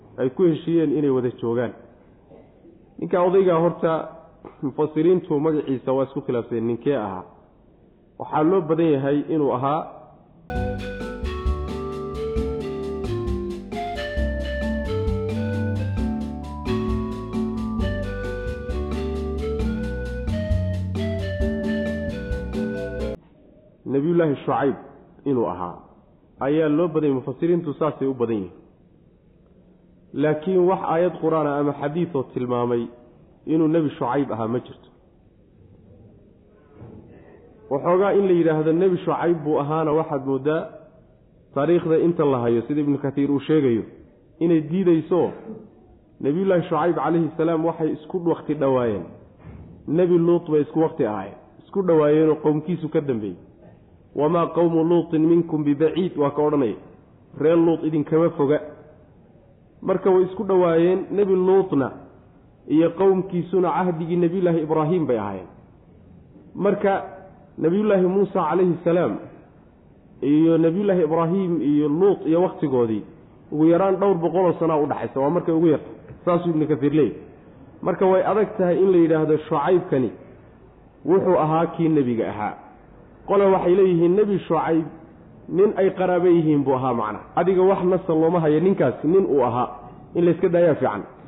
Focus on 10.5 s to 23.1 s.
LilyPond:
<<
  \new Staff \with { instrumentName = "Vibraphone" } { \time 4/4 \key g \major \tempo 4 = 133 r4 e'''4 r8 d'''4 r8 | r1 | r4 a''4 r2 | r4 b''4 r4. d'''8~ |
d'''8 r2. r8 | r1 | r2. e''4 | }
  \new Staff \with { instrumentName = "Pan flute" } { \time 4/4 \key g \major b'8 b'4 fis'4 g'4 a'8~ | a'8 g'4 f'4. f''8 d''8~ | d''8 d''4 a'4 b'4 c''8~ | c''8 r4 fis'2 r8 |
d''8 b'4. fis'8 g'4 a'8 | b'4. dis''4. e''8 d''8~ | d''8 d''4 b'4 b'4 bes'8 | }
  \new Staff \with { instrumentName = "Nylon-string guitar" } { \time 4/4 \key g \major << { <b fis' a'>8 r8 <b fis' a'>4. <b a'>4. | <f c' e'>4. <b f'>4. <b f' aes'>4 | <a d' e'>8 r8 <a d' e'>4 r8 <a d' e'>8 <a d' e'>8 r8 | <a c' fis'>4 r8 <a c' fis'>4. <a c' fis'>4 |
<b fis' a'>8 r8 <b fis' a'>4. <b a'>4. | <a dis' g'>4 r8 <a dis'>4. <a dis' g'>8 r8 | <a d' g'>8 <a d' g'>8 <a d' g'>4. <a d' g'>4 <d' aes' c''>8 | } \\ { g2 d2 | d2 g2 | c2 g2 | d2 a,2 |
g2 d2 | b,2 r2 | e2 b,2 | } >> }
  \new Staff \with { instrumentName = "Upright bass" } { \clef bass \time 4/4 \key g \major g,,4. d,8 d,2 | d,4. a,,8 g,,2 | c,4. g,8 g,2 | d,4. a,,8 a,,2 |
g,,4. d,8 d,2 | b,,4. fis,8 fis,2 | e,4. b,,8 b,,2 | }
  \new DrumStaff \with { instrumentName = "Drums" } \drummode { \time 4/4 <bd sn>8 sn8 <ss sn>8 <bd sn>8 <bd sn>8 <ss sn>8 sn8 <bd sn>8 | <bd ss sn>8 sn8 sn8 <bd ss sn>8 <bd sn>8 sn8 <ss sn>8 <bd sn>8 | <bd sn>8 sn8 <ss sn>8 <bd sn>8 <bd sn>8 <ss sn>8 sn8 <bd sn>8 | <bd ss sn>8 sn8 sn8 <bd ss sn>8 <bd sn>8 sn8 <ss sn>8 <bd sn>8 |
<bd sn>8 sn8 <ss sn>8 <bd sn>8 <bd sn>8 <ss sn>8 sn8 <bd sn>8 | <bd ss sn>8 sn8 sn8 <bd ss sn>8 <bd sn>8 sn8 <ss sn>8 <bd sn>8 | <bd sn>8 sn8 <ss sn>8 <bd sn>8 <bd sn>8 <ss sn>8 sn8 <bd sn>8 | }
>>